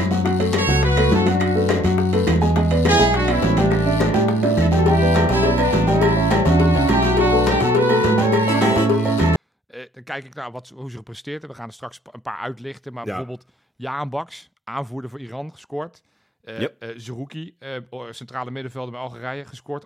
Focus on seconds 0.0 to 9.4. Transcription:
Already playing: F#2
0.11 F#3 F#4 F#5, high bongo, high conga, short guiro
0.24 F#3 F#4 F#5, high bongo, high conga, high timbale, long guiro
0.39 A3 A4 C#5, high bongo, high conga, high timbale
0.53 A4 C#5, high bongo, high conga, high timbale, low timbale, short guiro, claves
0.67 C#2 F#3 F#4 F#5, high bongo, high conga, short guiro
0.82 F#4 B4, high bongo, high conga, high timbale, long guiro
0.97 A3 A4 C#5, high conga, high timbale, claves
1.11 F#2 F#4 A4, high bongo, low bongo, high conga, low timbale, short guiro
1.26 F#3 F#4 F#5, high bongo, high conga, high timbale, short guiro
1.30 D4
1.40 high bongo, high conga, high timbale, long guiro, claves
1.55 A3 A4 B4, high bongo, high conga
1.69 high bongo, high conga, high timbale, low timbale, short guiro, claves
1.84 F#2 F#3 F#4 F#5, high bongo, high conga, high timbale, short guiro
1.98 high bongo, high conga, long guiro
2.13 A3 A4 B4, high conga, high timbale
2.27 E2, high bongo, low bongo, high conga, high timbale, low timbale, short guiro, claves
2.41 G#3 G#4 G#5, high bongo, high conga, short guiro
2.56 G#3 G#4 G#5, high bongo, high conga, high timbale, long guiro
2.71 B3 B4 D5, high bongo, high conga, high timbale
2.85 E4 G#4, high bongo, high conga, high timbale, low timbale, short guiro, claves
2.99 B1 G#3 G#4 G#5, high bongo, short guiro
3.13 D4 F#4, high bongo, high conga, high timbale, long guiro
3.28 B3 C#4 E4 B4 D5, high conga, high timbale, claves
3.42 A1, high bongo, low bongo, high conga, low timbale, short guiro
3.57 G3 A3 D4 G4 G5, high bongo, high conga, high timbale, short guiro
3.71 high bongo, high conga, high timbale, long guiro, claves
3.86 D4 D5 E5, high bongo, high conga
4.00 high bongo, high conga, high timbale, short guiro, claves
4.13 A2 G3 G4 G5, high bongo, high conga, low timbale, short guiro
4.28 high bongo, high conga, long guiro
4.43 D4 D5 E5, high conga, low timbale
4.57 E2 E4 A4, high bongo, low bongo, high conga, short guiro, claves
4.71 G3 G4 G5, high bongo, high conga, low timbale, short guiro
4.76 F#4 A4
4.86 G3 E4 G4 G5, cowbell, high conga, low agogo, long guiro
5.02 B3 B4 D5, high conga
5.14 cowbell, high conga, low timbale, low agogo, short guiro, claves
5.29 B1 G3 C#4 G4 G5, cowbell, high conga, short guiro
5.33 E4
5.43 B3 B4 D5, cowbell, high conga, low agogo, long guiro
5.58 B3 B4 D5, high conga, low agogo, claves
5.62 D4
5.73 A1, cowbell, high conga, low timbale, short guiro
5.87 G3 C#4 E4 G4 G5, high conga, low agogo, short guiro
6.01 cowbell, high conga, low agogo, long guiro, claves
6.16 C#4 C#5 E5, high conga
6.30 G3 G4 G5, cowbell, high conga, low timbale, low agogo, short guiro, claves
6.45 E2 C#4 D4 F#4 C#5 E5, cowbell, high conga, low agogo, short guiro
6.60 cowbell, high conga, long guiro
6.75 C#2 C#4 C#5 E5, high conga, low agogo
6.88 B1 E4 G4, cowbell, high conga, low timbale, low agogo, short guiro, claves
7.02 F#3 F#4 F#5, cowbell, short guiro
7.17 F#3 D4 F#4 F#5, cowbell, high conga, low agogo, long guiro
7.32 A3 A4 B4, high conga
7.46 D4 G4, cowbell, high conga, low timbale, low agogo, short guiro, claves
7.60 B2 F#3 F#4 A4 F#5, cowbell, high conga, short guiro
7.75 A3 F#4 A4 B4, cowbell, high conga, low agogo, long guiro
7.89 A3 A4 B4, high conga, low agogo, claves
8.03 A2, cowbell, high conga, low timbale, short guiro
8.18 G3 G4 A4 C#5 G5, high conga, low agogo, short guiro
8.32 cowbell, low agogo, long guiro, claves
8.47 C#4 E4 C#5 E5, high conga
8.54 D4
8.61 G3 E4 G4 G5, cowbell, high conga, low timbale, low agogo, short guiro, claves
8.76 A2 C#4 E4 C#5 E5, cowbell, high conga, low agogo, short guiro
8.90 A3, cowbell, high conga, long guiro
9.05 C#4 C#5 E5, high conga, low agogo
9.18 E2 E4 A4, cowbell, high conga, low timbale, low agogo, short guiro, claves

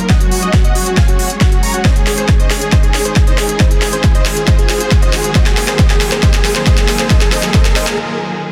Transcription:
Already playing: F#3, riser
0.09 G#3 C#4 G#4 C#5 D#5 F#5, kick, snare, closed hi-hat
0.21 F#4, closed hi-hat
0.31 F#4, open hi-hat
0.42 F#4 D#5, closed hi-hat
0.53 F#4, kick, snare, closed hi-hat
0.64 D#5 F#5, closed hi-hat
0.75 F#4, open hi-hat
0.86 F#4, closed hi-hat
0.97 F5 G#5, kick, snare, closed hi-hat
1.08 F#4, closed hi-hat
1.19 F#4, open hi-hat
1.30 closed hi-hat
1.41 F#4, kick, snare, closed hi-hat
1.52 F#4, closed hi-hat
1.63 A#5 C#6, open hi-hat
1.74 F#4, closed hi-hat
1.85 D#3 C5 D#5, kick, snare, closed hi-hat
1.96 G#4, closed hi-hat
2.07 G#4, snare, open hi-hat
2.18 G#4 C5, closed hi-hat
2.29 G#4, kick, snare, closed hi-hat
2.40 C5 D#5, closed hi-hat
2.51 G#4, snare, open hi-hat
2.61 G#4, closed hi-hat
2.72 C5 D#5, kick, snare, closed hi-hat
2.83 G#4, closed hi-hat
2.94 G#4, snare, open hi-hat
3.05 G#4 C5, closed hi-hat
3.16 G#4, kick, snare, closed hi-hat
3.27 C5 D#5, closed hi-hat
3.38 G#4, snare, open hi-hat
3.49 G#4, closed hi-hat
3.60 C5 D#5, kick, snare, closed hi-hat
3.71 G#4, closed hi-hat
3.82 G#4, snare, open hi-hat
3.93 G#4 C5, closed hi-hat
4.04 G#4, kick, snare, closed hi-hat
4.15 C5 D#5, closed hi-hat
4.26 G#4, snare, open hi-hat
4.37 G#4, closed hi-hat
4.48 C5 D#5, kick, snare, closed hi-hat
4.59 G#4, closed hi-hat
4.69 G#4, snare, open hi-hat
4.80 G#4 C5, closed hi-hat
4.91 G#4, kick, snare, closed hi-hat
5.02 C5 D#5, closed hi-hat
5.13 G#4, snare, open hi-hat
5.24 G#4, closed hi-hat
5.35 F#3 A#3 F4 A#4 C5 D#5, kick, snare, closed hi-hat
5.46 G#4, snare, closed hi-hat
5.57 G#4, snare, open hi-hat
5.68 G#4 C5, snare, closed hi-hat
5.79 C5 D#5, kick, snare, closed hi-hat
5.90 G#4, snare, closed hi-hat
6.01 G#4, snare, open hi-hat
6.12 G#4 C5, snare, closed hi-hat
6.23 C5 D#5, kick, snare, closed hi-hat
6.34 G#4, snare, closed hi-hat
6.45 G#4, snare, open hi-hat
6.56 G#4 C5, snare, closed hi-hat
6.67 C5 D#5, kick, snare, closed hi-hat
6.78 G#4, snare, closed hi-hat
6.88 G#4, snare, open hi-hat
6.99 G#4 C5, snare, closed hi-hat
7.10 G#4 C5 D#5, kick, snare, closed hi-hat
7.21 G#4, snare, closed hi-hat
7.32 C5 D#5, snare, open hi-hat
7.43 G#4, snare, closed hi-hat
7.54 C5 D#5, kick, snare, closed hi-hat
7.65 G#4, snare, closed hi-hat
7.76 C5 D#5, snare, open hi-hat
7.87 G#4, snare, closed hi-hat

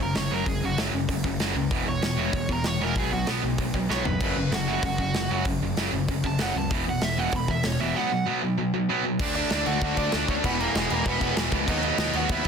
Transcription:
0.00 F#1 F#2 C#3 A#4
0.15 F#1 F#2 C#3 C#5, snare, open hi-hat
0.30 F#1 F#2 C#3 F#3 A#4
0.46 F#1 F#2 C#3 G#4, kick, open hi-hat
0.62 F#1 F#2 C#3 F#4
0.77 F#1 F#2 C#3 F#3, snare, open hi-hat
0.93 F#1 F#2 C#3
1.09 F#1 F#2 C#3, kick, open hi-hat
1.24 F#1 F#2 C#3, kick
1.40 F#1 F#2 C#3 F#3, snare, open hi-hat
1.55 C#2 F#2 C#3
1.70 E1 E2 B2 E3, kick, open hi-hat
1.87 E1 E2 B2 C#5
2.02 E1 E2 B2, snare, open hi-hat
2.18 E2 B2 E3
2.33 E1 E2 B2, kick, open hi-hat
2.49 E1 E2 B2 A#4, kick
2.64 E1 E2 B2 C#5, snare, open hi-hat
2.80 E1 E2 B2 E3 A#4
2.95 B1 B2 F#3 B3 G#4, kick, open hi-hat
3.12 B1 B2 F#3 F#4
3.26 B1 B2 F#3 B3, snare, open hi-hat
3.43 B1 B2 F#3
3.58 B1 B2 F#3, kick, open hi-hat
3.74 B1 B2 F#3, kick
3.89 B1 B2 F#3 B3 C#5, snare
4.05 F#1 B2 F#3 B4, floor tom
4.20 F#1 F#2 C#3 F#3, kick, crash
4.36 F#1 F#2 C#3
4.51 F#1 F#2 C#3 F#4, snare, open hi-hat
4.68 F#2 C#3 F#3
4.83 F#1 F#2 C#3 F#4, kick, open hi-hat
4.98 F#1 F#2 C#3, kick
5.14 F#1 F#2 C#3, snare, open hi-hat
5.30 F#1 F#2 C#3 F#3
5.45 F#1 F#2 C#3, kick, open hi-hat
5.61 F#1 F#2 C#3
5.77 F#1 F#2 C#3 F#3, snare, open hi-hat
5.92 F#1 F#2 C#3
6.08 F#1 F#2 C#3, kick, open hi-hat
6.24 F#1 F#2 C#3 A5, kick
6.38 F#1 F#2 C#3 F#3 F#5, snare, open hi-hat
6.55 C#2 F#2 C#3 A5
6.71 E1 E2 B2 E3, kick, open hi-hat
6.86 E1 E2 B2 F#5
7.01 E1 E2 B2 E5, snare, open hi-hat
7.18 E2 B2 E3 F#5
7.32 E1 E2 B2, kick, open hi-hat
7.36 B5
7.48 E1 E2 B2 E5, kick
7.63 E1 E2 B2 C#5, snare, open hi-hat
7.79 E1 E2 B2 E3 E5
7.94 B2 F#3 B3 F#5
8.11 B2 F#3
8.26 B2 F#3 B3
8.42 B2 F#3
8.57 B2 F#3
8.74 B2 F#3
8.89 B2 F#3 B3
9.05 B2 F#3
9.19 D2 D3 A3 D4 D5, kick, crash
9.35 D3 A3 D4 D5, crash
9.50 D2 D3 A3 D4, snare, crash
9.66 D2 D3 A3 D4 F#4 F#5, crash
9.81 D2 D3 A3 D4, kick, crash
9.97 D2 D3 A3 D4 D5, kick, crash
10.12 D2 D3 A3 D4, snare, crash
10.28 D2 D3 A3 C#4 D4 C#5, kick, crash
10.44 E1 E2 B2 E3 B3 B4, kick, crash
10.59 E2 B2 E3 A#3 A#4, crash
10.74 E1 E2 B2 E3 G#3 G#4, snare, crash
10.90 E1 E2 B2 E3 A#3 A#4, crash
11.05 E1 E2 B2 E3 B3 B4, kick, crash
11.21 E1 E2 B2 E3, kick, crash
11.36 E1 E2 B2 E3, snare, crash
11.52 C#2 E2 B2 E3, kick, crash
11.66 D#2 B2 F#3 B3 D#4, kick, crash
11.72 D#5
11.82 B2 F#3 B3 D#4, crash
11.87 D#5
11.98 D#2 B2 F#3 B3, snare, crash
12.13 D#2 B2 F#3 B3 F#4 F#5, crash
12.29 D#2 B2 F#3 B3 E4 E5, kick, crash
12.44 B3, crash

